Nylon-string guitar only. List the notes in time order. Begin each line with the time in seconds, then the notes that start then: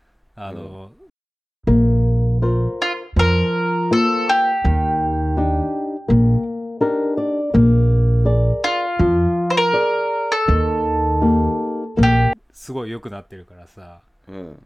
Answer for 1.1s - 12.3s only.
1.67 A#3
2.42 F4 A#4 C5
3.17 F3
3.91 A#3 F4 C5
4.64 D#3
5.37 D4 D#4 G4
6.08 A#3
6.80 D4 D#4 G4 A#4
7.17 D5
7.54 A#3
8.25 G#4 A#4 D5
8.99 F3
9.73 G#4 A#4 D5
10.47 D#3
11.21 A#3 D#4 G4
11.97 A#3